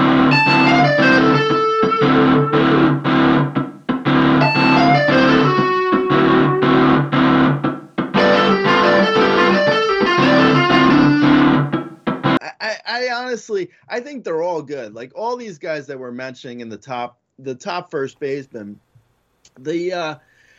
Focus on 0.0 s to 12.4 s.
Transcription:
Already playing: D3 F#3 C4 E4
0.29 A5, muted overdriven electric guitar stroke
0.46 D3 F#3 C4 E4
0.67 F5
0.81 D5, muted overdriven electric guitar stroke
0.98 D3 F#3 C4 E4 C5
1.18 A4
1.32 A4, muted overdriven electric guitar stroke
1.50 muted overdriven electric guitar stroke
1.83 muted overdriven electric guitar stroke
2.01 D3 F#3 C4 E4
2.35 muted overdriven electric guitar stroke
2.53 D3 F#3 C4 E4
2.88 muted overdriven electric guitar stroke
3.05 D3 F#3 C4 E4
3.38 muted overdriven electric guitar stroke
3.56 muted overdriven electric guitar stroke
3.89 muted overdriven electric guitar stroke
4.06 D3 F#3 C4 E4
4.39 A5, muted overdriven electric guitar stroke
4.55 D3 F#3 C4 E4
4.77 F5
4.89 muted overdriven electric guitar stroke
4.95 D5
5.08 D3 F#3 C4 E4
5.12 C5
5.29 A4
5.41 F#4, muted overdriven electric guitar stroke
5.58 muted overdriven electric guitar stroke
5.92 muted overdriven electric guitar stroke
6.10 D3 F#3 C4 E4
6.44 muted overdriven electric guitar stroke
6.62 D3 F#3 C4 E4
6.95 muted overdriven electric guitar stroke
7.12 D3 F#3 C4 E4
7.47 muted overdriven electric guitar stroke
7.64 muted overdriven electric guitar stroke
7.98 muted overdriven electric guitar stroke
8.14 G3 B3 F4 A4
8.19 D5
8.34 A4
8.48 G4, muted overdriven electric guitar stroke
8.65 G3 B3 F4 A4
8.84 D5
8.99 muted overdriven electric guitar stroke
9.03 A4
9.16 G3 B3 F4 A4
9.21 G4
9.37 F4
9.49 muted overdriven electric guitar stroke
9.54 D5
9.67 muted overdriven electric guitar stroke
9.71 A4
9.89 G4
10.01 muted overdriven electric guitar stroke
10.06 F4
10.18 D3 F#3 C4 E4
10.22 D5
10.38 A4
10.52 F4, muted overdriven electric guitar stroke
10.69 D3 F#3 C4 E4 F4
10.90 D4
11.03 muted overdriven electric guitar stroke
11.22 D3 F#3 C4 E4
11.56 muted overdriven electric guitar stroke
11.73 muted overdriven electric guitar stroke
12.07 muted overdriven electric guitar stroke
12.24 D3 F#3 C4 E4

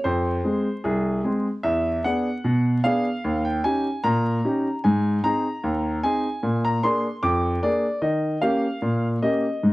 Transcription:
0.04 F2 C5
0.44 G#3 C4 G#4
0.84 C2 G#4
1.24 G#3 C4 G#4
1.63 E2 E5
2.04 B3 D4 G#4 F#5
2.44 B2
2.84 B3 D4 G#4 F5
3.24 D#2
3.45 G5
3.64 C#4 D#4 G4 G#5
4.04 A#2 A#5
4.45 C#4 D#4 G4
4.84 G#2 G#5
5.24 C4 D#4 G#4 A#5
5.64 D#2
6.03 C4 D#4 G#4 G#5
6.43 A#2
6.65 A#5
6.83 A#3 D4 G#4 C6
7.23 F2 D6
7.63 A#3 D4 G#4 D5
8.02 D#3 D#5
8.41 A#3 C#4 G4 F5
8.82 A#2
9.22 A#3 C#4 G4 D#5
9.63 G#2

